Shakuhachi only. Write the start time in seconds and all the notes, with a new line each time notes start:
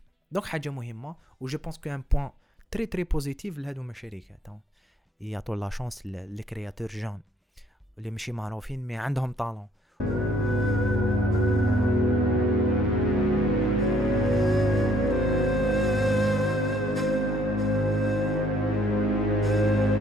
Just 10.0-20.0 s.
10.07 B4
11.32 B4
13.80 C#5
15.07 C5 C#5
16.96 C5
17.58 C5
19.43 C5